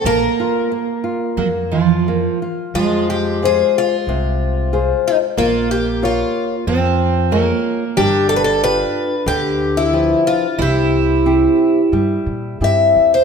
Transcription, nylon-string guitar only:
0.07 0.70 A#3 medium
0.40 0.70 F4 soft
0.72 1.03 A#3 medium
1.04 1.37 F4 medium
1.39 1.71 A#3 medium
1.73 2.06 F4 medium
2.08 2.41 A#3 medium
2.42 2.75 F4 soft
2.76 3.40 F3 medium
3.42 3.95 F4 soft
3.42 3.95 G#4 soft
3.42 3.95 C5 medium
4.09 4.71 C3 medium
4.73 5.25 F4 medium
4.73 5.25 G#4 soft
4.73 5.25 C5 medium
5.37 6.01 A#3 medium
6.03 6.55 F4 medium
6.03 6.55 A#4 soft
6.03 6.55 C#5 medium
6.68 7.30 F3 medium
7.31 7.83 F4 medium
7.31 7.84 A#4 medium
7.31 7.84 C#5 medium
7.98 8.60 G3 medium
8.63 9.14 F4 medium
8.63 9.14 G4 medium
8.63 9.15 B4 medium
9.26 9.90 D3 medium
9.93 10.46 F3 medium
9.93 10.46 G4 soft
9.93 10.46 B4 medium
10.59 11.24 C3 medium
11.26 11.80 C4 soft
11.26 11.80 E4 soft
11.26 11.80 G4 medium
11.93 12.60 G3 medium
12.61 13.16 C4 soft
12.61 13.16 E4 soft
12.61 13.17 G4 soft

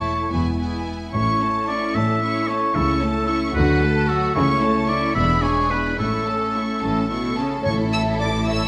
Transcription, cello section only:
0.00 0.19 E2 medium
0.31 1.02 E2 soft
1.13 1.83 A2 medium
1.96 2.64 A2 medium
2.75 3.44 C#3 medium
3.56 4.24 D3 medium
4.36 5.04 C#3 medium
5.17 5.87 E2 medium
5.99 6.70 A2 medium
6.82 7.08 A2 soft
7.10 7.37 B2 soft
7.38 7.66 C#3 soft
7.65 8.68 A2 medium

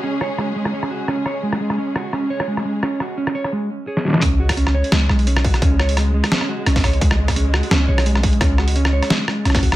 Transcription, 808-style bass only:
4.22 4.83 C#2 loud
4.92 5.08 C#2 loud
5.10 5.53 B1 loud
5.62 6.22 C#2 loud
6.67 6.83 B1 loud
6.84 7.00 C#2 medium
7.01 7.62 C#2 loud
7.71 7.87 C#2 loud
7.89 8.32 B1 loud
8.41 9.01 C#2 loud
9.45 9.62 B1 loud
9.63 9.75 C#2 medium

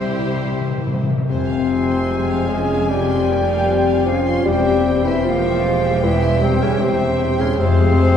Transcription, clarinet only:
0.00 0.92 E4 medium
1.29 2.50 C4 medium
2.49 2.91 G#4 medium
2.89 4.06 G4 loud
4.07 4.47 F4 medium
4.46 5.04 G4 medium
5.04 5.26 E4 medium
5.25 6.02 F4 loud
6.02 6.43 E4 loud
6.41 6.62 C4 medium
6.61 6.81 C#4 medium
6.79 7.41 C4 medium
7.40 7.60 C#4 medium
7.58 8.16 C4 loud

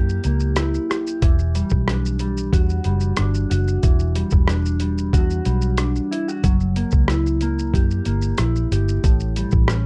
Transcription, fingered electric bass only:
0.00 0.18 F#2 medium
0.25 0.77 C#2 medium
1.22 1.62 E1 loud
1.72 2.49 B1 medium
2.53 2.79 E2 loud
2.85 3.12 F#1 medium
3.19 3.45 G1 medium
3.51 3.77 F#1 loud
3.83 4.22 E1 loud
4.33 5.15 E1 medium
5.13 5.39 E2 loud
5.46 5.98 B1 loud
6.44 6.83 F#1 loud
6.93 7.70 C#2 loud
7.74 8.00 F#2 loud
8.06 8.32 G1 medium
8.39 8.65 A#1 medium
8.72 8.97 G1 loud
9.04 9.43 A1 loud
9.53 9.86 A1 medium

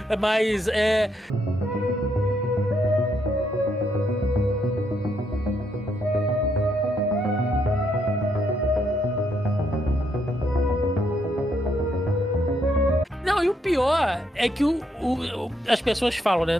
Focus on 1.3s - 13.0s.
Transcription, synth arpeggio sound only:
1.33 1.42 A#2 medium
1.47 1.60 F#2 loud
1.61 1.73 G#2 medium
1.74 1.83 G#2 medium
1.88 2.01 B2 medium
2.02 2.15 C#2 medium
2.16 2.25 G#2 loud
2.43 2.52 B2 medium
2.57 2.66 G#2 medium
2.71 2.83 G#2 medium
2.84 2.93 G#2 loud
2.98 3.11 B2 medium
3.12 3.25 C#2 medium
3.26 3.35 G#2 loud
3.53 3.62 B2 medium
3.67 3.76 G#2 medium
3.81 3.93 G#2 medium
3.95 4.04 G#2 loud
4.08 4.21 B2 medium
4.22 4.35 C#2 medium
4.36 4.45 G#2 medium
4.63 4.72 B2 medium
4.77 4.86 G#2 medium
4.91 5.04 G#2 medium
5.05 5.14 G#2 medium
5.18 5.32 B2 medium
5.32 5.45 C#2 medium
5.46 5.55 G#2 medium
5.74 5.83 B2 medium
5.87 5.96 G#2 medium
6.01 6.14 G#2 medium
6.15 6.24 G#2 loud
6.29 6.42 B2 medium
6.42 6.55 C#2 medium
6.56 6.65 G#2 loud
6.84 6.93 B2 medium
6.97 7.06 G#2 medium
7.11 7.24 G#2 medium
7.25 7.34 G#2 loud
7.39 7.52 B2 medium
7.53 7.66 C#2 medium
7.66 7.75 G#2 loud
7.94 8.03 B2 medium
8.07 8.16 G#2 medium
8.21 8.34 G#2 medium
8.35 8.44 G#2 loud
8.49 8.62 B2 medium
8.62 8.76 C#2 medium
8.76 8.85 G#2 loud
9.04 9.13 B2 medium
9.18 9.27 G#2 medium
9.32 9.44 G#2 medium
9.45 9.54 G#2 loud
9.59 9.68 D#2 medium
9.73 9.78 D#2 loud
9.87 9.95 C#2 medium
10.14 10.23 B2 medium
10.28 10.37 B2 medium
10.42 10.54 C#2 medium
10.55 10.64 C#2 loud
10.69 10.82 E2 medium
10.83 10.96 F#2 medium
10.97 11.02 G#2 loud
11.24 11.33 E2 medium
11.38 11.47 C#3 medium
11.52 11.64 C#2 medium
11.66 11.74 C#2 loud
11.79 11.92 E2 medium
11.93 12.06 F#2 medium
12.07 12.12 G#2 loud
12.34 12.43 E2 medium
12.48 12.57 C#3 medium
12.62 12.74 C#2 medium
12.76 12.84 C#2 loud
12.89 13.02 E2 medium

